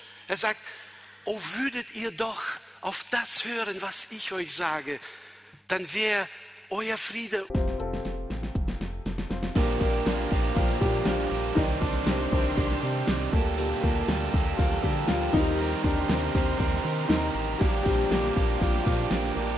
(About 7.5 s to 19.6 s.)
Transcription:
Already playing: grand piano C3 C4 F4 G4 A4
7.54 analog synth bass F1, grand piano C3 C4 F4 C5, kick, snare, closed hi-hat
7.68 snare
7.78 analog synth bass F1, grand piano C4 F4 A4, closed hi-hat
7.93 snare
8.05 analog synth bass F1, snare, closed hi-hat
8.30 analog synth bass A1, snare, closed hi-hat
8.43 snare
8.55 analog synth bass F1, kick, closed hi-hat
8.68 snare, closed hi-hat
8.80 analog synth bass F1, snare, closed hi-hat
9.05 analog synth bass F1, snare, closed hi-hat
9.18 snare
9.29 analog synth bass F1, grand piano C4 F4 C5, snare, open hi-hat
9.43 snare
9.55 analog synth bass A#1, overdriven electric guitar A#2 D3 F3 A#3 D4 G4, grand piano A#2 G3 A#3 C4 D4, string section G4 D5 F5 A#5, kick, crash, ride
9.79 analog synth bass A#1, grand piano A#2 A#3, overdriven electric guitar A#3 D4 G4, kick, ride
9.84 overdriven electric guitar F3
9.94 ride
10.06 analog synth bass A#1, overdriven electric guitar A#2 D3 F3 A#3 D4 G4, snare, ride
10.31 analog synth bass A#1, overdriven electric guitar F3 A#3 D4 G4, kick, ride
10.44 ride
10.54 analog synth bass A#1, overdriven electric guitar F3 A#3, grand piano F3 F4, kick, ride
10.58 overdriven electric guitar D4 G4
10.69 snare, ride
10.80 analog synth bass A#2, grand piano G3 G4, overdriven electric guitar A#3 D4 G4, kick, ride
10.85 overdriven electric guitar F3
10.94 ride
11.05 analog synth bass A#1, overdriven electric guitar A#2 D3 F3 A#3 D4 G4, grand piano F3 F4, snare, ride
11.30 analog synth bass A#1, overdriven electric guitar F3 A#3 D4 G4, ride
11.44 ride
11.55 analog synth bass C2, overdriven electric guitar C3 D#3 G3 C4 D4 G4, grand piano D#3 D#4, string section C5 C6, kick, ride
11.81 analog synth bass C2, grand piano D3 D4, overdriven electric guitar C4 D4 G4, kick, ride
11.85 overdriven electric guitar G3
11.94 ride
12.06 analog synth bass C2, overdriven electric guitar C3 D#3 G3 C4 D4 G4, grand piano C3 C4, snare, ride
12.32 analog synth bass C2, grand piano C3 D#3 C4 D4, overdriven electric guitar G3 C4 D4 G4, kick, ride
12.45 ride
12.57 analog synth bass C2, overdriven electric guitar G3 C4 D4 G4, kick, ride
12.70 snare, ride
12.82 analog synth bass C3, overdriven electric guitar G3 C4 D4 G4, ride
12.96 ride
13.07 analog synth bass C2, overdriven electric guitar C3 D#3 G3 C4 D4 G4, snare, ride
13.32 analog synth bass D2, grand piano G3 A3 A#3, overdriven electric guitar A#3 G4 A4, string section A5 A#5, kick, ride
13.46 ride
13.57 grand piano A#2 A#3, overdriven electric guitar D3 G3 A#3 G4 A4, ride
13.81 analog synth bass D2, grand piano A#2 A#3, overdriven electric guitar G4 A4, kick, ride
13.86 overdriven electric guitar A#3
13.97 ride
14.08 analog synth bass D2, overdriven electric guitar D3 G3 A#3 G4 A4, grand piano G3 A3 A#3, snare, ride
14.34 analog synth bass D2, overdriven electric guitar A#3 G4 A4, kick, ride
14.47 ride
14.57 analog synth bass D2, grand piano F3 F4, overdriven electric guitar G3 A#3 G4, kick, ride
14.62 overdriven electric guitar A4
14.71 snare, ride
14.82 analog synth bass D3, grand piano G3 G4, overdriven electric guitar A#3 G4 A4, kick, ride
14.96 ride
15.08 analog synth bass D2, overdriven electric guitar D3 G3 A#3 G4 A4, grand piano F3 F4, snare, ride
15.33 analog synth bass D#2, grand piano D#3 F3 G3 C4 D#4, overdriven electric guitar G4 A#4, string section D#5 C6, kick, ride
15.37 overdriven electric guitar C4
15.47 ride
15.58 overdriven electric guitar D#3 G3 C4 G4 A#4, ride
15.71 ride
15.83 analog synth bass D#2, grand piano D3 D4, overdriven electric guitar C4 G4 A#4, kick, ride
15.98 ride
16.09 analog synth bass D#2, grand piano C3 C4, overdriven electric guitar D#3 G3 C4 G4 A#4, snare, ride
16.22 ride
16.33 analog synth bass D#2, grand piano C3 C4, overdriven electric guitar C4 G4 A#4, kick, ride
16.48 ride
16.58 analog synth bass D#2, overdriven electric guitar G3 C4 G4 A#4, kick, ride
16.73 snare, ride
16.83 analog synth bass D#3, overdriven electric guitar C4 G4 A#4, ride
16.98 ride
17.08 analog synth bass D#2, overdriven electric guitar D#3 G3 C4 G4 A#4, grand piano D#3 D#4, snare, ride
17.35 analog synth bass A1, overdriven electric guitar C4 G4 A#4, ride
17.50 ride
17.58 analog synth bass A#1, overdriven electric guitar A#2 D3 F3 A#3 D4 G4, grand piano G3 G4, string section F5 D6, kick, ride
17.83 analog synth bass A#1, grand piano D3 G3 C4 G4, overdriven electric guitar A#3 D4 G4, kick, ride
17.88 overdriven electric guitar F3
17.99 ride
18.10 analog synth bass A#1, overdriven electric guitar A#2 D3 F3 A#3 D4 G4, snare, ride
18.35 analog synth bass A#1, overdriven electric guitar F3 A#3 D4 G4, kick, ride
18.50 ride
18.58 analog synth bass A#1, grand piano D3 G3 C4 F4, overdriven electric guitar F3 A#3, kick, ride
18.62 grand piano F3, overdriven electric guitar D4 G4
18.74 snare, ride
18.83 analog synth bass A#2, overdriven electric guitar D4 G4, grand piano F4, kick
18.87 grand piano F3, overdriven electric guitar F3 A#3, ride
19.00 ride
19.11 analog synth bass A#1, overdriven electric guitar A#2 D3 F3 A#3 D4 G4, snare, ride
19.33 analog synth bass A#1, grand piano A#2 A#3, overdriven electric guitar G4, ride
19.37 overdriven electric guitar F3 A#3 D4
19.50 ride

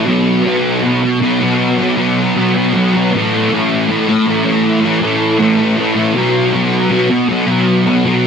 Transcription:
0.05 distorted electric guitar B2 F#3 B3
0.43 distorted electric guitar B2 F#3 B3
0.81 distorted electric guitar B2 F#3 B3
1.02 muted distorted electric guitar stroke
1.20 distorted electric guitar B2 F#3 B3
1.40 distorted electric guitar F#3 B3
1.78 distorted electric guitar F#3 B3
1.96 distorted electric guitar B2 F#3 B3
2.36 distorted electric guitar B2 F#3 B3
2.54 distorted electric guitar F#3 B3
2.73 distorted electric guitar B2 F#3 B3
2.93 distorted electric guitar F#3 B3
3.12 distorted electric guitar A2 E3 A3
3.50 distorted electric guitar A2 E3 A3
3.88 distorted electric guitar A2 E3 A3
4.08 muted distorted electric guitar stroke
4.27 distorted electric guitar A2 E3 A3
4.44 distorted electric guitar E3 A3
4.81 distorted electric guitar A3
4.85 distorted electric guitar E3
5.00 distorted electric guitar A2 E3 A3
5.39 distorted electric guitar A2 E3 A3
5.57 distorted electric guitar E3 A3
5.77 distorted electric guitar A2 E3 A3
5.95 distorted electric guitar E3 A3
6.14 distorted electric guitar B2 F#3 B3
6.53 distorted electric guitar B2 F#3 B3
6.89 distorted electric guitar B2 F#3 B3
7.10 muted distorted electric guitar stroke
7.28 distorted electric guitar B2 F#3 B3
7.47 distorted electric guitar F#3 B3
7.86 distorted electric guitar F#3 B3
8.04 distorted electric guitar B2 F#3 B3

